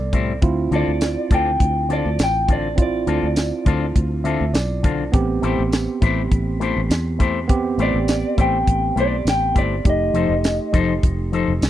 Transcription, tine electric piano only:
Already playing: B3 C4 A4 D5
0.42 C4 E4 F4
2.76 C4 E4 F4
4.24 E5
4.54 D5
5.12 B3 C4 G4
7.48 B3 C4 G4
9.85 A3 D#4 G4

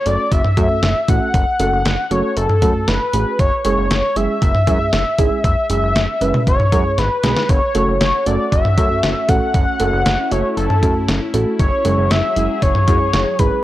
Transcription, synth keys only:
0.06 A3 C#4 F#4 A4
0.57 A3 C#4 F#4 A4
1.08 A3 C#4 F#4 A4
1.60 A3 C#4 F#4 A4
2.11 A3 C#4 F#4 A4
2.62 A3 C#4 F#4 A4
3.13 A3 C#4 F#4 G#4
3.65 G#3 C#4 E4 G#4
4.16 G#3 C#4 E4 G#4
4.67 G#3 C#4 E4 G#4
5.19 G#3 C#4 E4 G#4
5.70 G#3 C#4 E4 G#4
6.21 G#3 C#4 E4 B4
6.72 G#3 C#4 E4 G#4
7.24 G#3 C#4 E4 G#4
7.75 A3 C#4 F#4 A4
8.26 A3 C#4 F#4 A4
8.77 A3 C#4 F#4 A4
9.29 A3 C#4 F#4 A4
9.80 A3 C#4 F#4 A4
10.31 A3 C#4 F#4 A4
10.83 A3 C#4 F#4 A4
11.34 A3 C#4 F#4 A4
11.85 G#3 C#4 E4 G#4
12.37 G#3 C#4 E4 G#4
12.88 G#3 C#4 E4 G#4
13.39 G#3 C#4 E4 G#4

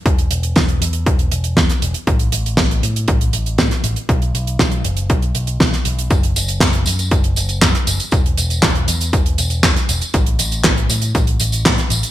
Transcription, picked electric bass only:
0.06 E1
0.31 E1
0.56 E1
0.81 E2
1.06 E1
1.32 E1
1.57 E2
1.82 E1
2.07 A1
2.33 A1
2.58 A1
2.83 A2
3.08 A1
3.33 A1
3.59 A2
3.84 A1
4.09 B1
4.34 B1
4.59 B1
4.85 F#1
5.10 B1
5.35 B1
5.60 B1
5.86 B1
6.11 F#1
6.36 F#1
6.61 F#1
6.86 F#2
7.11 F#1
7.37 F#1
7.62 F#2
7.87 F#1
8.12 E1
8.38 E1
8.63 E1
8.88 E2
9.13 E1
9.38 E1
9.64 E2
9.89 E1
10.14 A1
10.39 A1
10.64 A1
10.90 A2
11.15 A1
11.40 A1
11.65 A2
11.90 A1

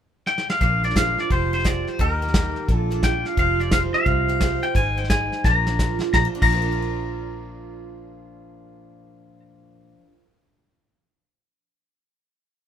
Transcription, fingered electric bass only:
0.61 A#1
1.30 F1
1.99 D#2
2.69 A#1
3.38 F1
4.06 C2
4.75 G#1
5.45 A#1
6.14 A#1
6.42 A#1

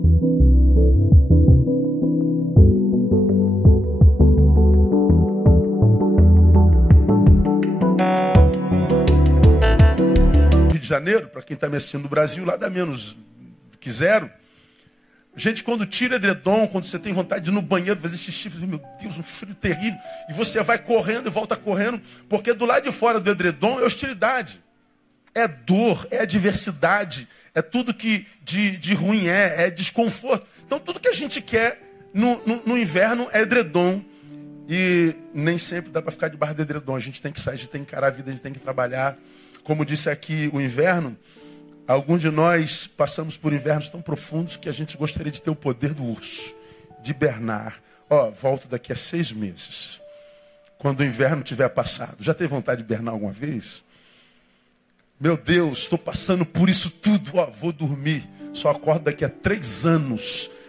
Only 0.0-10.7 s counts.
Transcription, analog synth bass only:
0.04 E2
0.40 C2
0.94 G2
1.12 E2
1.30 E2
1.48 C3
2.56 G2
2.93 B2
3.11 G2
3.29 G2
3.83 D2
4.20 D2
4.37 D2
5.09 E2
5.46 E2
5.82 A2
6.18 E2
6.73 B1
6.90 A2
7.09 A2
7.26 E1
8.35 D2
8.71 F#2
8.90 D2
9.07 D2
9.62 A1
10.16 D1
10.34 D2

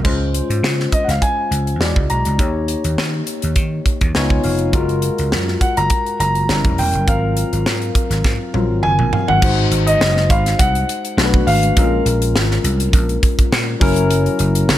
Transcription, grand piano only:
0.93 D#5
1.04 F#5
1.09 F5
1.22 G#5
2.10 A#5
5.61 F#5
5.77 A#5
6.20 A#5
6.79 G5
7.08 F5
8.83 G#5
9.28 F#5
9.87 D#5
10.30 F5
10.59 F#5
11.47 F5

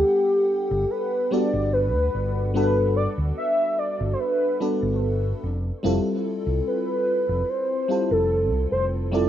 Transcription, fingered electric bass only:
0.71 G1
1.53 G1
1.95 D2
2.14 G1
3.18 D2
4.00 G1
4.82 G1
5.43 F1
5.84 F1
6.47 C2
7.29 F1
8.11 F1
8.52 C2
8.72 F1

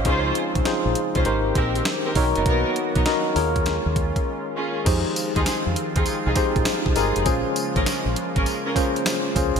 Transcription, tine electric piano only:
Already playing: C#5
0.05 D#4 F4 G#4 C5
0.65 D#4 F4 G#4 C5
1.25 D#4 G4 A#4 C5
2.16 D#4 F#4 A#4 C#5
3.05 D#4 F#4 A#4 D#5
3.36 F4 G#4 A#4 C#5
4.85 D#4 G4 G#4 C5
6.35 D#4 G4 G#4 C5
6.96 D#4 G4 G#4 A#4
7.25 C#4 F4 G#4 C5
8.75 C#4 F4 G#4 C5
9.35 C#4 F4 G#4 C5

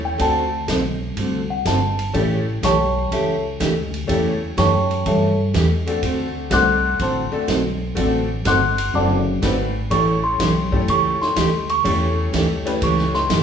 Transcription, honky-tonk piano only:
Already playing: A3 C#4 E4 G4 A4
0.18 A3 C4 D4 F#4 A4
2.13 A3 C#4 E4 G4 A4
4.07 A3 C#4 E4 G4 A4
5.87 A3 C4 D4 F#4 A4
6.50 A3 C4 D4 F#4 A4
7.32 A3 C4 D4 F#4 A4
7.95 A3 C4 D4 F#4 A4
9.42 A3 C4 D4 F#4 B4
9.90 A3 C#4 E4 G4 A4
10.72 A3 C#4 E4 G4 A4
11.84 A3 C#4 E4 G4 A4
12.65 A3 C#4 E4 G4 B4

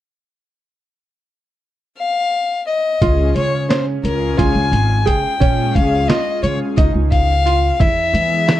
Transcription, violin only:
1.98 F5
2.67 D#5
3.37 C#5
3.69 C5
4.04 A#4
4.37 G#5
5.07 G5
5.75 F5
6.08 D#5
6.43 C#5
6.76 D#5
7.12 F5
7.81 E5

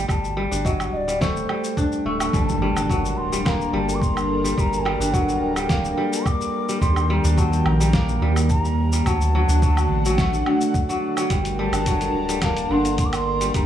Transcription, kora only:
Already playing: F#3 A3
0.08 G3
0.37 G3
0.51 D4
0.65 F#3
1.08 G3
1.21 A3
1.49 G3
1.77 D4
2.06 A3
2.21 A3
2.34 G3
2.62 G3
2.76 D4
2.90 F#3
3.32 G3
3.45 A#3
3.73 G3
4.44 G3
4.58 G3
4.85 G3
5.00 D4
5.14 F#3
5.56 G3
5.70 A#3
5.97 G3
6.69 G3
6.82 G3
7.10 G3
7.25 D4
7.38 F#3
7.80 G3
7.94 A#3
8.22 G3
8.93 G3
9.06 F#3
9.35 F#3
9.49 D4
9.63 F#3
10.06 F#3
10.19 A3
10.47 D3
10.89 F#3
11.17 F#3
11.31 G3
11.59 G3
11.73 D4
11.87 F#3
12.29 G3
12.43 A#3
12.71 D3
13.41 G3
13.55 G3

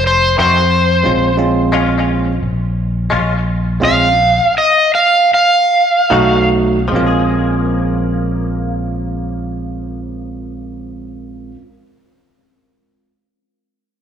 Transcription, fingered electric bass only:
Already playing: F1
0.39 F2
1.07 A#1
2.42 A#1
3.12 A#1
3.83 A#1
6.11 B1
6.93 A#1

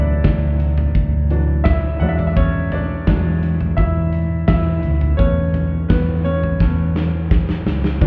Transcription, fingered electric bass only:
Already playing: D2
0.25 D2
0.95 D2
2.01 E2
3.08 E2
3.78 E2
4.48 E2
4.84 D2
5.19 E2
5.90 E2
6.60 E2
7.66 C#2
8.02 D2

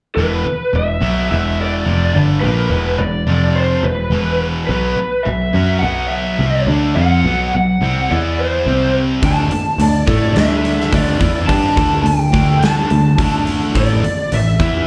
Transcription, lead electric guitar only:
0.16 B4
0.76 E5
1.32 E5
1.61 D5
2.41 B4
2.98 D5
3.55 C5
3.84 B4
4.67 B4
5.23 E5
5.79 F#5
6.08 E5
6.96 F#5
7.54 F#5
8.11 D5
8.40 C5
9.26 A5
9.82 D5
10.35 E5
10.94 D5
11.47 A5
12.03 G5
12.59 A5
13.77 D5
14.34 E5

